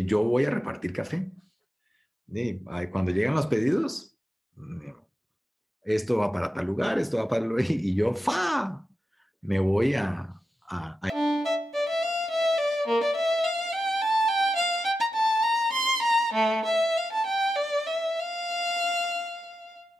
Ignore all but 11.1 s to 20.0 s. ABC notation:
X:1
M:6/8
L:1/16
Q:3/8=67
K:Dm
V:1 name="Violin"
D2 e2 d e f2 e2 d2 | [K:F] B, d e2 f2 g2 a2 g2 | f2 g b a2 b2 c'2 b2 | A,2 e2 f a g2 d2 e2 |
f8- f2 z2 |]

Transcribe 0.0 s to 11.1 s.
yo voy a repartir café. Cuando llegan los pedidos, esto va para tal lugar, esto va para... Y yo, ¡fa! Me voy a, a,